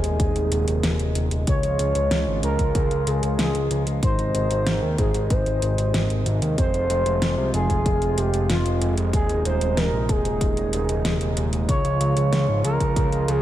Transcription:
Already playing: analog synth pad C3 D#3 G#3 D#4, analog synth lead G#4
0.04 analog synth bass D#1, closed hi-hat
0.20 analog synth bass D#1, kick, closed hi-hat
0.36 analog synth bass D#1, closed hi-hat
0.52 analog synth bass D#1, closed hi-hat
0.68 analog synth bass D#1, closed hi-hat
0.83 analog synth bass D#1, snare, closed hi-hat
0.99 analog synth bass D#1, closed hi-hat
1.15 analog synth bass D#1, closed hi-hat
1.31 analog synth bass D#1, closed hi-hat
1.47 analog synth bass C#2, analog synth pad C#3 F3 G#3 F4, analog synth lead C#5, kick, closed hi-hat
1.63 analog synth bass C#2, closed hi-hat
1.79 analog synth bass C#2, closed hi-hat
1.95 analog synth bass C#2, closed hi-hat
2.11 analog synth bass C#2, snare, closed hi-hat
2.27 analog synth bass G#1
2.43 analog synth bass C#2, analog synth lead A#4, closed hi-hat
2.59 analog synth bass C#2, kick, closed hi-hat
2.75 analog synth bass C#2, kick, closed hi-hat
2.91 analog synth bass C#2, closed hi-hat
3.07 analog synth bass C#2, analog synth lead G#4, closed hi-hat
3.23 analog synth bass C#2, closed hi-hat
3.39 analog synth bass C#2, analog synth lead G#4, snare, closed hi-hat
3.55 analog synth bass C#2, closed hi-hat
3.71 analog synth bass C#2, closed hi-hat
3.87 analog synth bass C#2, closed hi-hat
4.03 analog synth bass G#1, analog synth pad C3 D#3 G#3 D#4, analog synth lead C5, kick, closed hi-hat
4.19 analog synth bass G#1, closed hi-hat
4.35 analog synth bass G#1, closed hi-hat
4.50 analog synth bass G#1, closed hi-hat
4.66 analog synth bass G#1, snare, closed hi-hat
4.82 analog synth bass D#2
4.98 analog synth bass G#1, analog synth lead G#4, kick, closed hi-hat
5.14 analog synth bass G#1, closed hi-hat
5.30 analog synth bass G#1, analog synth lead C5, kick, closed hi-hat
5.46 analog synth bass G#1, closed hi-hat
5.62 analog synth bass G#1, closed hi-hat
5.78 analog synth bass G#1, closed hi-hat
5.94 analog synth bass G#1, snare, closed hi-hat
6.10 analog synth bass G#1, closed hi-hat
6.26 analog synth bass G#1, closed hi-hat
6.42 analog synth bass D#2, closed hi-hat
6.58 analog synth bass F1, analog synth pad F3 F4, analog synth lead C5, kick, closed hi-hat
6.74 analog synth bass F1, closed hi-hat
6.90 analog synth bass F1, closed hi-hat
7.06 analog synth bass F1, closed hi-hat
7.22 analog synth bass F1, snare, closed hi-hat
7.38 analog synth bass C2
7.54 analog synth bass F1, analog synth lead G#4, closed hi-hat
7.70 analog synth bass F1, kick, closed hi-hat
7.86 analog synth bass F1, kick, closed hi-hat
8.01 analog synth bass F1, closed hi-hat
8.17 analog synth bass F1, analog synth lead G4, closed hi-hat
8.33 analog synth bass F1, closed hi-hat
8.49 analog synth bass F1, analog synth lead F4, snare, closed hi-hat
8.65 analog synth bass F1, closed hi-hat
8.81 analog synth bass F1, closed hi-hat
8.97 analog synth bass F1, closed hi-hat
9.13 analog synth bass D#1, analog synth pad D#3 D#4, analog synth lead G#4, kick, closed hi-hat
9.29 analog synth bass D#1, closed hi-hat
9.45 analog synth bass D#1, analog synth lead C5, closed hi-hat
9.61 analog synth bass D#1, closed hi-hat
9.77 analog synth bass D#1, analog synth lead A#4, snare, closed hi-hat
9.93 analog synth bass A#1
10.09 analog synth bass D#1, analog synth lead G#4, kick, closed hi-hat
10.25 analog synth bass D#1, closed hi-hat
10.41 analog synth bass D#1, kick, closed hi-hat
10.57 analog synth bass D#1, closed hi-hat
10.73 analog synth bass D#1, closed hi-hat
10.89 analog synth bass D#1, closed hi-hat
11.05 analog synth bass D#1, snare, closed hi-hat
11.21 analog synth bass D#1, closed hi-hat
11.37 analog synth bass D#1, closed hi-hat
11.53 analog synth bass D#1, closed hi-hat
11.69 analog synth bass C#2, analog synth pad C#3 F3 F4, analog synth lead C#5, kick, closed hi-hat
11.85 analog synth bass C#2, closed hi-hat
12.00 analog synth bass C#2, closed hi-hat
12.16 analog synth bass C#2, closed hi-hat
12.32 analog synth bass C#2, snare, closed hi-hat
12.48 analog synth bass G#1
12.64 analog synth bass C#2, analog synth lead A#4, closed hi-hat
12.80 analog synth bass C#2, kick, closed hi-hat
12.96 analog synth bass C#2, kick, closed hi-hat
13.12 analog synth bass C#2, closed hi-hat
13.28 analog synth bass C#2, analog synth lead G#4, closed hi-hat

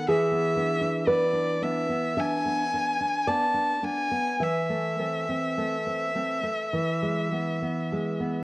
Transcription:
0.08 nylon-string guitar E3 G#4, violin E5
0.32 nylon-string guitar B3
0.56 nylon-string guitar B3 D4
0.81 nylon-string guitar D4
1.07 nylon-string guitar B3 B4, violin D5
1.33 nylon-string guitar D4
1.62 nylon-string guitar B3 D4, violin E5
1.89 nylon-string guitar B3
2.17 nylon-string guitar D4 E5, violin G#5
2.45 nylon-string guitar B3
2.73 nylon-string guitar B3 D4
3.01 nylon-string guitar D4
3.27 nylon-string guitar B3 D5, violin A5
3.54 nylon-string guitar D4
3.83 nylon-string guitar B3 D4, violin G#5
4.11 nylon-string guitar B3
4.40 nylon-string guitar E3 E5, violin E5
4.69 nylon-string guitar A3
4.99 nylon-string guitar A3 C4
5.29 nylon-string guitar C4
5.58 nylon-string guitar A3
5.86 nylon-string guitar C4
6.15 nylon-string guitar A3 C4
6.43 nylon-string guitar A3
6.73 nylon-string guitar E3
7.02 nylon-string guitar G#3
7.32 nylon-string guitar G#3 B3
7.62 nylon-string guitar B3
7.92 nylon-string guitar G#3
8.20 nylon-string guitar B3

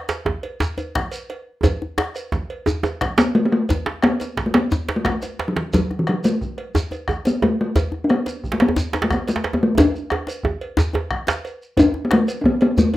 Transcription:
0.09 cowbell, djembe slap, shekere
0.25 bombo low, djembe tone
0.43 cowbell, djembe slap
0.60 djembe slap, djembe bass, shekere
0.78 cowbell, djembe tone, shekere
0.95 bombo rim, bombo low, djembe slap
1.12 cowbell, shekere
1.30 bombo rim, cowbell, djembe slap
1.63 bombo low, cowbell, djembe tone, djembe bass, shekere
1.82 djembe slap, djembe tone
1.98 bombo rim, djembe slap, djembe tone, shekere
2.15 bombo rim, cowbell, shekere
2.32 bombo low, djembe slap, djembe tone, shekere
2.50 cowbell
2.66 bombo rim, djembe tone, djembe bass, shekere
2.83 cowbell, djembe slap, djembe tone, shekere
3.01 bombo rim, bombo low, djembe slap, shekere
3.18 talking drum B3, cowbell, djembe slap, shekere
3.35 talking drum A3, cowbell
3.46 talking drum B3
3.52 talking drum A3, bombo rim
3.69 bombo low, cowbell, djembe slap, djembe bass, shekere
3.86 bombo rim, djembe slap, djembe tone
4.02 talking drum B3, bombo rim, cowbell, djembe slap
4.20 cowbell, djembe slap, shekere
4.37 bombo low, djembe slap, shekere
4.46 talking drum A3
4.54 talking drum B3, bombo rim, cowbell, djembe slap
4.71 djembe slap, djembe bass, shekere
4.88 cowbell, djembe slap, djembe tone, shekere
4.96 talking drum A3
5.05 talking drum A3, bombo rim, bombo low, djembe slap, shekere
5.22 cowbell, djembe slap, shekere
5.39 bombo rim, cowbell, djembe slap
5.48 talking drum F#3
5.56 talking drum E3, djembe slap
5.73 talking drum F#3, bombo low, cowbell, djembe slap, djembe bass, shekere
5.91 bombo rim, djembe slap, djembe tone
5.99 talking drum E3
6.07 talking drum F#3, bombo rim, cowbell, djembe slap
6.24 talking drum A3, cowbell, djembe slap, shekere
6.41 bombo low, shekere
6.58 bombo rim, cowbell
6.75 djembe slap, djembe tone, djembe bass, shekere
6.91 cowbell, djembe tone, shekere
7.08 bombo rim, bombo low, djembe slap, djembe tone, shekere
7.25 talking drum B3, cowbell, djembe slap, shekere
7.42 talking drum A3, bombo rim, cowbell, djembe slap, djembe tone
7.61 talking drum A3
7.76 bombo low, cowbell, djembe slap, djembe tone, djembe bass, shekere
7.92 bombo rim, djembe slap, djembe tone
8.04 talking drum D4
8.09 talking drum B3, bombo rim, cowbell, djembe slap
8.26 cowbell, djembe slap, shekere
8.44 bombo low, shekere
8.52 talking drum A3, djembe slap
8.60 talking drum B3, bombo rim, cowbell, djembe slap
8.68 djembe tone
8.76 djembe slap, djembe bass, shekere
8.93 cowbell, djembe slap, djembe tone, shekere
9.02 talking drum A3, djembe slap
9.10 talking drum B3, bombo rim, bombo low, djembe slap, djembe tone, shekere
9.28 talking drum A3, cowbell, djembe slap, shekere
9.36 djembe slap
9.44 bombo rim, cowbell, djembe slap
9.53 talking drum B3, djembe tone
9.63 talking drum A3
9.78 talking drum D4, bombo low, cowbell, djembe slap, djembe tone, djembe bass, shekere
9.94 djembe slap, shekere
10.10 bombo rim, cowbell, djembe slap, djembe tone
10.27 bombo rim, cowbell, djembe slap, shekere
10.43 bombo low, djembe slap, djembe tone
10.61 cowbell
10.77 djembe slap, djembe tone, djembe bass, shekere
10.93 cowbell, djembe slap, djembe tone
10.95 djembe tone
11.11 bombo rim, bombo low, djembe slap
11.27 cowbell, djembe slap, shekere
11.44 bombo rim, cowbell, shekere
11.62 shekere
11.77 talking drum D4, bombo low, cowbell, djembe bass, shekere
11.94 djembe tone
12.05 talking drum B3
12.11 talking drum A3, bombo rim, cowbell, djembe slap
12.28 cowbell, shekere
12.41 talking drum D4, bombo low
12.46 talking drum B3
12.61 talking drum B3, cowbell, djembe slap
12.78 talking drum A3, djembe slap, djembe bass, shekere

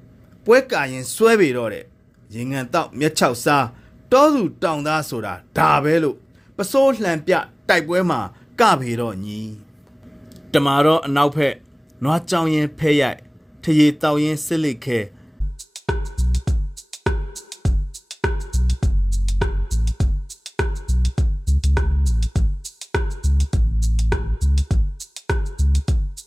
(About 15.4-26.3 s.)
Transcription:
15.60 shaker
15.76 closed hi-hat, shaker
15.89 kick, cross-stick, closed hi-hat, shaker
16.05 shaker
16.18 sub bass B1, shaker
16.35 closed hi-hat, shaker
16.47 kick, closed hi-hat, shaker
16.77 shaker
16.93 closed hi-hat, shaker
17.06 kick, cross-stick, closed hi-hat, shaker
17.36 shaker
17.52 closed hi-hat, shaker
17.65 sub bass F#1, kick, closed hi-hat, shaker
17.95 shaker
18.11 closed hi-hat, shaker
18.24 kick, cross-stick, closed hi-hat, shaker
18.40 shaker
18.53 sub bass B1, shaker
18.70 closed hi-hat, shaker
18.83 sub bass F#1, kick, closed hi-hat, shaker
19.12 shaker
19.28 closed hi-hat, shaker
19.41 kick, cross-stick, closed hi-hat, shaker
19.71 sub bass A1, shaker
19.87 closed hi-hat, shaker
20.00 sub bass F#1, kick, closed hi-hat, shaker
20.30 shaker
20.46 closed hi-hat, shaker
20.59 kick, cross-stick, closed hi-hat, shaker
20.76 shaker
20.88 sub bass B1, shaker
21.05 closed hi-hat, shaker
21.18 kick, closed hi-hat, shaker
21.47 sub bass C#2, shaker
21.63 sub bass C#2, closed hi-hat, shaker
21.77 kick, cross-stick, closed hi-hat, shaker
22.06 sub bass A1, shaker
22.23 closed hi-hat, shaker
22.35 sub bass A1, kick, closed hi-hat, shaker
22.65 shaker
22.81 closed hi-hat, shaker
22.94 kick, cross-stick, closed hi-hat, shaker
23.11 shaker
23.24 sub bass C#2, shaker
23.40 closed hi-hat, shaker
23.53 sub bass A1, kick, closed hi-hat, shaker
23.83 shaker
23.99 closed hi-hat, shaker
24.12 kick, cross-stick, closed hi-hat, shaker
24.41 sub bass C#2, shaker
24.58 closed hi-hat, shaker
24.71 sub bass A1, kick, closed hi-hat, shaker
25.00 shaker
25.16 closed hi-hat, shaker
25.30 kick, cross-stick, closed hi-hat, shaker
25.46 shaker
25.59 sub bass C#2, shaker
25.75 closed hi-hat, shaker
25.88 kick, closed hi-hat, shaker
26.18 shaker

